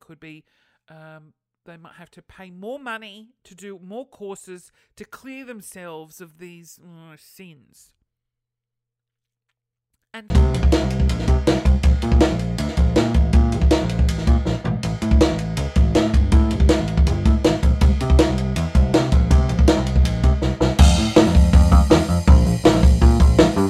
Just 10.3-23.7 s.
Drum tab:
CC |----------------|----------------|----------------|----------------|
RD |x-x-x-x-x-x-x-x-|x-x-x-x-x-x-x-x-|x-x-x-x-x-x-----|x-x-x-x-x-x-x-x-|
HH |----------------|----------------|----------------|----------------|
SD |----o----o--o---|----o----o--o---|----o----o--o---|----o-------o---|
FT |----------------|----------------|--------------o-|----------------|
BD |o--o---o--o---o-|o--o------o---o-|o--o---o--o-----|---o------o---o-|

CC |----------------|----------------|----------------|x---------------|
RD |x-x-x-x-x-x-x-x-|x-x-x-x-x-x-x-x-|x-x-x-x-x-x-----|----------------|
HH |----------------|----------------|----------------|--o-o-o-o-o-o-o-|
SD |----o-------o---|----o-------o---|----o-------o-o-|----oo------o---|
FT |----------------|----------------|----------------|----------------|
BD |o--o---o--o---o-|o--o------o---o-|o--o---o--o-----|o-----o-o-o-----|

CC |----------------|
RD |----------------|
HH |o-o-o-o-o-o-o-o-|
SD |----oo------o---|
FT |----------------|
BD |o-----o-o-o-----|